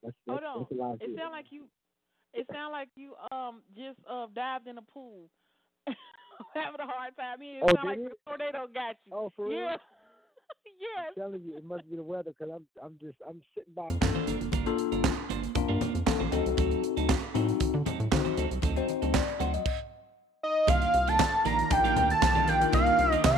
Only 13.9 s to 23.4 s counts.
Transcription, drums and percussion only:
13.90 closed hi-hat soft
14.02 kick loud
14.02 snare medium
14.02 clap medium
14.02 high conga medium
14.16 high conga medium
14.27 closed hi-hat medium
14.41 closed hi-hat soft
14.52 kick loud
14.52 closed hi-hat medium
14.52 muted conga medium
14.66 closed hi-hat soft
14.78 closed hi-hat medium
14.92 closed hi-hat soft
15.04 kick loud
15.04 snare loud
15.04 clap medium
15.04 high conga medium
15.30 closed hi-hat medium
15.43 closed hi-hat soft
15.55 kick loud
15.55 closed hi-hat medium
15.55 muted conga medium
15.55 low conga medium
15.81 closed hi-hat medium
15.81 muted conga medium
15.81 low conga medium
15.95 closed hi-hat soft
16.07 kick loud
16.07 snare loud
16.07 clap medium
16.07 high conga medium
16.21 high conga medium
16.32 closed hi-hat medium
16.46 closed hi-hat medium
16.57 kick loud
16.57 closed hi-hat medium
16.57 muted conga medium
16.71 closed hi-hat soft
16.84 closed hi-hat medium
16.97 closed hi-hat soft
17.09 kick loud
17.09 snare loud
17.09 clap medium
17.09 high conga medium
17.35 closed hi-hat medium
17.49 closed hi-hat medium
17.60 kick loud
17.60 closed hi-hat medium
17.60 muted conga soft
17.86 closed hi-hat medium
17.86 muted conga medium
17.86 low conga medium
18.00 closed hi-hat soft
18.12 kick loud
18.12 snare loud
18.12 clap medium
18.12 high conga medium
18.26 closed hi-hat soft
18.26 high conga medium
18.37 closed hi-hat medium
18.51 closed hi-hat medium
18.62 kick loud
18.62 closed hi-hat medium
18.62 muted conga medium
18.76 closed hi-hat soft
18.89 closed hi-hat medium
18.89 muted conga soft
19.02 closed hi-hat soft
19.14 kick loud
19.14 snare loud
19.14 clap loud
19.14 high conga medium
19.28 closed hi-hat soft
19.40 closed hi-hat medium
19.54 closed hi-hat soft
19.66 kick loud
19.66 crash medium
20.67 kick loud
20.67 closed hi-hat medium
20.67 muted conga medium
20.82 closed hi-hat soft
20.94 closed hi-hat medium
21.08 closed hi-hat soft
21.19 kick loud
21.19 snare loud
21.19 clap medium
21.19 high conga medium
21.45 closed hi-hat medium
21.59 closed hi-hat soft
21.71 kick loud
21.71 closed hi-hat loud
21.71 muted conga medium
21.85 closed hi-hat soft
21.96 closed hi-hat medium
21.96 muted conga medium
21.96 low conga medium
22.10 closed hi-hat medium
22.22 kick loud
22.22 snare loud
22.22 clap medium
22.22 high conga medium
22.36 closed hi-hat soft
22.36 high conga medium
22.48 closed hi-hat medium
22.61 closed hi-hat medium
22.73 kick loud
22.73 closed hi-hat medium
22.73 muted conga medium
22.86 closed hi-hat soft
22.99 closed hi-hat medium
23.12 closed hi-hat medium
23.24 kick loud
23.24 snare loud
23.24 clap loud
23.24 high conga medium

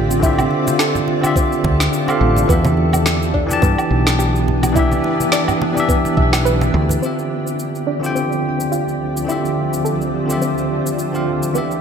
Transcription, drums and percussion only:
0.11 muted conga soft
0.11 shaker medium
0.22 kick loud
0.22 shaker medium
0.39 high conga medium
0.39 low woodblock medium
0.39 shaker soft
0.51 high conga medium
0.67 muted conga medium
0.67 high conga medium
0.67 shaker medium
0.79 snare medium
0.79 shaker medium
0.95 low conga medium
0.95 shaker soft
1.08 muted conga soft
1.23 high conga medium
1.23 low woodblock medium
1.23 shaker medium
1.36 kick loud
1.36 shaker medium
1.52 shaker soft
1.64 kick loud
1.64 muted conga medium
1.80 snare medium
1.80 shaker medium
1.93 shaker medium
2.08 muted conga medium
2.08 low woodblock medium
2.08 shaker soft
2.37 low conga medium
2.37 shaker medium
2.49 kick loud
2.49 shaker medium
2.65 muted conga medium
2.65 high conga medium
2.65 shaker soft
2.77 high conga medium
2.93 high conga medium
2.93 low woodblock medium
2.93 shaker medium
3.06 snare medium
3.06 muted conga medium
3.06 shaker medium
3.22 shaker soft
3.34 kick medium
3.50 high conga medium
3.50 shaker medium
3.62 kick loud
3.62 muted conga medium
3.62 shaker medium
3.78 low woodblock medium
3.78 shaker soft
4.07 snare medium
4.07 muted conga medium
4.07 shaker medium
4.20 shaker medium
4.36 shaker soft
4.48 low conga medium
4.63 muted conga medium
4.63 low woodblock medium
4.63 shaker medium
4.76 kick loud
4.76 shaker medium
4.92 high conga medium
4.92 shaker soft
5.04 muted conga soft
5.04 high conga medium
5.20 high conga medium
5.20 shaker medium
5.32 snare medium
5.32 shaker medium
5.48 low conga medium
5.48 low woodblock medium
5.48 shaker soft
5.62 muted conga medium
5.77 high conga medium
5.77 shaker medium
5.89 kick loud
5.89 shaker medium
6.05 muted conga medium
6.05 shaker soft
6.17 kick loud
6.33 snare medium
6.33 low woodblock medium
6.33 shaker medium
6.46 shaker medium
6.61 muted conga medium
6.61 shaker soft
6.89 low conga medium
6.89 shaker medium
7.03 shaker soft
7.19 shaker soft
7.47 shaker medium
7.59 shaker soft
7.75 shaker soft
8.04 shaker medium
8.16 shaker soft
8.32 shaker soft
8.60 shaker medium
8.72 shaker soft
8.88 shaker soft
9.17 shaker medium
9.29 shaker medium
9.45 shaker soft
9.73 shaker medium
9.86 shaker soft
10.01 shaker soft
10.30 shaker medium
10.42 shaker soft
10.58 shaker soft
10.86 shaker medium
10.99 shaker soft
11.15 shaker soft
11.43 shaker medium
11.55 shaker medium
11.71 shaker soft

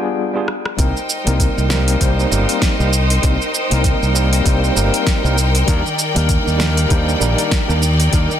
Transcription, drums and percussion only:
0.48 cross-stick medium
0.66 cross-stick medium
0.79 kick loud
0.79 open hi-hat soft
0.79 shaker soft
0.97 shaker soft
1.10 shaker medium
1.27 open hi-hat medium
1.27 shaker soft
1.40 kick loud
1.40 open hi-hat soft
1.40 shaker soft
1.58 shaker soft
1.70 snare medium
1.70 shaker medium
1.88 open hi-hat medium
1.88 shaker soft
2.01 kick medium
2.01 open hi-hat soft
2.01 shaker soft
2.20 shaker soft
2.32 shaker medium
2.49 open hi-hat medium
2.49 shaker soft
2.62 kick loud
2.62 snare medium
2.62 open hi-hat soft
2.62 shaker soft
2.80 shaker soft
2.93 shaker medium
3.10 open hi-hat medium
3.10 shaker soft
3.23 kick loud
3.23 open hi-hat soft
3.23 shaker soft
3.42 shaker soft
3.55 shaker medium
3.71 open hi-hat medium
3.71 shaker soft
3.84 kick loud
3.84 open hi-hat soft
3.84 shaker soft
4.03 shaker soft
4.16 shaker medium
4.33 open hi-hat medium
4.33 shaker soft
4.46 kick loud
4.46 open hi-hat soft
4.46 shaker soft
4.64 shaker soft
4.77 shaker medium
4.94 open hi-hat medium
4.94 shaker soft
5.07 kick loud
5.07 snare medium
5.07 open hi-hat soft
5.07 shaker soft
5.25 shaker soft
5.38 shaker medium
5.55 open hi-hat medium
5.55 shaker soft
5.68 kick loud
5.68 open hi-hat soft
5.68 shaker soft
5.86 shaker soft
5.99 shaker medium
6.16 open hi-hat medium
6.16 shaker soft
6.29 kick loud
6.29 open hi-hat soft
6.29 shaker soft
6.48 shaker soft
6.60 snare medium
6.60 shaker medium
6.77 open hi-hat medium
6.77 shaker soft
6.90 kick loud
6.90 open hi-hat soft
6.90 shaker soft
7.09 shaker soft
7.22 shaker medium
7.38 open hi-hat medium
7.38 shaker soft
7.51 kick loud
7.51 snare medium
7.51 open hi-hat soft
7.51 shaker soft
7.70 shaker soft
7.83 shaker medium
8.00 open hi-hat medium
8.00 shaker soft
8.13 kick loud
8.13 open hi-hat soft
8.13 shaker soft
8.31 shaker soft

